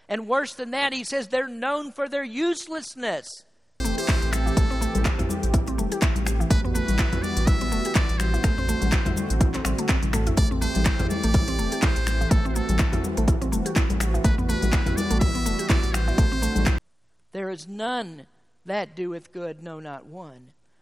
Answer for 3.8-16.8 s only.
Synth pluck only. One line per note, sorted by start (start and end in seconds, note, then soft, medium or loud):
3.84 3.92 A3 medium
3.98 4.07 G4 medium
4.08 4.21 E4 medium
4.46 4.56 E3 medium
4.57 4.70 A3 medium
4.70 4.76 C4 medium
4.81 4.93 A3 medium
5.05 5.18 E4 medium
5.19 5.29 E4 medium
5.54 5.67 E4 medium
5.68 5.73 C4 medium
5.78 5.85 A3 medium
5.92 6.01 G4 medium
6.02 6.15 E4 medium
6.40 6.50 E3 medium
6.51 6.64 A3 medium
6.65 6.70 B3 medium
6.75 6.87 A3 medium
6.99 7.11 E4 medium
7.13 7.23 E4 medium
7.48 7.60 E4 medium
7.61 7.67 B3 medium
7.72 7.79 A3 medium
7.85 7.95 G4 medium
7.96 8.08 E4 medium
8.34 8.43 E3 medium
8.44 8.57 A3 medium
8.58 8.64 C4 medium
8.69 8.81 A3 medium
8.92 9.05 E4 medium
9.06 9.16 E4 medium
9.41 9.54 E4 medium
9.54 9.60 C4 medium
9.65 9.78 C4 medium
9.79 9.88 A3 medium
9.89 9.97 C4 medium
10.13 10.26 A3 medium
10.27 10.37 E4 medium
10.37 10.50 A3 medium
10.51 10.57 C4 medium
10.62 10.74 A3 medium
10.86 10.98 E4 medium
10.99 11.10 E4 medium
11.24 11.30 A3 medium
11.34 11.47 E4 medium
11.48 11.54 C4 medium
11.59 11.66 A3 medium
11.72 11.82 G4 medium
11.83 11.95 E4 medium
12.21 12.30 E3 medium
12.32 12.44 A3 medium
12.45 12.51 C4 medium
12.56 12.68 A3 medium
12.80 12.92 E4 medium
12.93 13.03 E4 medium
13.17 13.23 A3 medium
13.28 13.41 E4 medium
13.41 13.47 C4 medium
13.52 13.59 A3 medium
13.66 13.75 G4 medium
13.76 13.89 E4 medium
14.14 14.24 E3 medium
14.25 14.38 A3 medium
14.38 14.44 B3 medium
14.49 14.61 A3 medium
14.73 14.85 E4 medium
14.87 14.97 E4 medium
15.11 15.16 A3 medium
15.21 15.34 E4 medium
15.35 15.41 B3 medium
15.46 15.53 A3 medium
15.59 15.69 G4 medium
15.69 15.82 E4 medium
16.08 16.17 E3 medium
16.18 16.31 A3 medium
16.32 16.38 C4 medium
16.42 16.55 A3 medium
16.66 16.78 E4 medium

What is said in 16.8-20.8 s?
There is none that doeth good, no, not one.